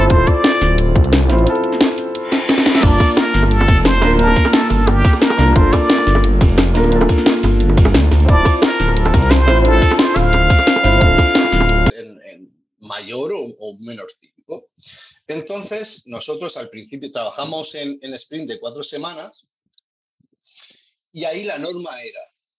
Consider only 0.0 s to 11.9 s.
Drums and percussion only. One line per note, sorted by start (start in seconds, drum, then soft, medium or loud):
0.02 closed hi-hat soft
0.10 kick loud
0.10 closed hi-hat loud
0.27 kick medium
0.27 closed hi-hat medium
0.44 snare loud
0.44 closed hi-hat medium
0.61 snare soft
0.61 closed hi-hat medium
0.78 closed hi-hat loud
0.95 kick loud
0.95 closed hi-hat medium
1.04 closed hi-hat soft
1.13 snare loud
1.13 closed hi-hat loud
1.30 snare soft
1.30 closed hi-hat medium
1.38 closed hi-hat soft
1.47 closed hi-hat loud
1.55 closed hi-hat soft
1.64 closed hi-hat medium
1.72 snare soft
1.81 snare loud
1.81 closed hi-hat loud
1.98 open hi-hat medium
2.15 closed hi-hat medium
2.32 snare medium
2.32 closed hi-hat medium
2.41 closed hi-hat soft
2.49 snare medium
2.49 closed hi-hat loud
2.58 snare medium
2.66 snare loud
2.66 closed hi-hat medium
2.75 snare medium
2.75 closed hi-hat soft
2.83 kick loud
2.83 closed hi-hat loud
2.83 crash medium
3.00 kick medium
3.00 closed hi-hat medium
3.00 ride medium
3.00 high bongo soft
3.17 snare loud
3.17 closed hi-hat loud
3.17 high bongo medium
3.34 snare soft
3.34 closed hi-hat medium
3.34 ride medium
3.43 high bongo medium
3.51 closed hi-hat loud
3.61 high bongo medium
3.68 kick loud
3.68 closed hi-hat medium
3.68 ride medium
3.77 closed hi-hat soft
3.85 snare loud
3.85 closed hi-hat loud
3.85 high bongo medium
4.02 snare soft
4.02 closed hi-hat medium
4.02 ride medium
4.02 high bongo medium
4.11 closed hi-hat soft
4.19 closed hi-hat loud
4.28 high bongo medium
4.36 kick medium
4.36 closed hi-hat medium
4.36 ride medium
4.45 snare soft
4.45 high bongo medium
4.53 snare loud
4.53 closed hi-hat medium
4.70 open hi-hat medium
4.70 ride medium
4.70 high bongo medium
4.87 closed hi-hat medium
4.87 high bongo medium
5.05 kick loud
5.05 closed hi-hat medium
5.05 ride medium
5.13 closed hi-hat soft
5.13 high bongo medium
5.22 snare loud
5.22 closed hi-hat loud
5.30 high bongo medium
5.39 snare soft
5.39 closed hi-hat medium
5.39 ride medium
5.47 closed hi-hat soft
5.56 kick loud
5.56 closed hi-hat medium
5.56 high bongo medium
5.73 kick medium
5.73 closed hi-hat medium
5.73 ride medium
5.73 high bongo medium
5.90 snare loud
5.90 closed hi-hat medium
5.98 high bongo medium
6.07 snare soft
6.07 closed hi-hat medium
6.07 ride medium
6.15 high bongo medium
6.24 closed hi-hat medium
6.41 kick loud
6.41 closed hi-hat medium
6.41 ride medium
6.41 high bongo medium
6.49 closed hi-hat soft
6.58 snare loud
6.58 closed hi-hat medium
6.58 high bongo medium
6.75 snare soft
6.75 closed hi-hat medium
6.75 ride medium
6.84 closed hi-hat soft
6.84 high bongo medium
6.92 closed hi-hat medium
7.01 closed hi-hat soft
7.01 high bongo medium
7.09 kick medium
7.09 closed hi-hat medium
7.09 ride medium
7.18 snare soft
7.26 snare loud
7.26 closed hi-hat medium
7.26 high bongo medium
7.43 open hi-hat medium
7.43 ride medium
7.43 high bongo medium
7.60 closed hi-hat medium
7.69 high bongo medium
7.77 kick loud
7.77 closed hi-hat medium
7.77 ride medium
7.85 closed hi-hat soft
7.85 high bongo medium
7.94 snare loud
7.94 closed hi-hat medium
8.11 snare soft
8.11 closed hi-hat medium
8.11 ride medium
8.11 high bongo medium
8.20 closed hi-hat soft
8.29 kick loud
8.29 closed hi-hat medium
8.45 kick medium
8.45 closed hi-hat medium
8.45 ride medium
8.45 high bongo medium
8.62 snare loud
8.62 closed hi-hat medium
8.62 high bongo medium
8.80 snare soft
8.80 closed hi-hat medium
8.80 ride medium
8.88 high bongo medium
8.97 closed hi-hat medium
9.05 high bongo medium
9.14 kick loud
9.14 closed hi-hat medium
9.14 ride medium
9.22 closed hi-hat soft
9.31 snare loud
9.31 closed hi-hat medium
9.31 high bongo medium
9.48 snare soft
9.48 closed hi-hat medium
9.48 ride medium
9.48 high bongo medium
9.57 closed hi-hat soft
9.65 closed hi-hat loud
9.74 high bongo medium
9.82 kick medium
9.82 closed hi-hat medium
9.82 ride medium
9.91 snare soft
9.91 high bongo medium
9.99 snare loud
9.99 closed hi-hat medium
10.16 open hi-hat medium
10.16 ride medium
10.16 high bongo medium
10.33 closed hi-hat medium
10.33 high bongo medium
10.50 kick loud
10.50 closed hi-hat medium
10.50 ride medium
10.59 closed hi-hat soft
10.59 high bongo medium
10.67 snare loud
10.67 closed hi-hat medium
10.76 high bongo medium
10.84 snare soft
10.84 closed hi-hat medium
10.84 ride medium
10.93 closed hi-hat soft
11.01 kick loud
11.01 closed hi-hat loud
11.01 high bongo soft
11.18 kick medium
11.18 closed hi-hat medium
11.18 ride medium
11.18 high bongo medium
11.35 snare loud
11.35 closed hi-hat loud
11.44 high bongo medium
11.52 snare soft
11.52 closed hi-hat medium
11.52 ride medium
11.60 high bongo medium
11.69 closed hi-hat loud
11.86 kick loud
11.86 closed hi-hat medium
11.86 ride medium
11.86 high bongo soft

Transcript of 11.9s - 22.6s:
en, mayor o, menos tiempo. Entonces, nosotros al principio trabajamos en, en sprint de cuatro semanas y ahí la norma era,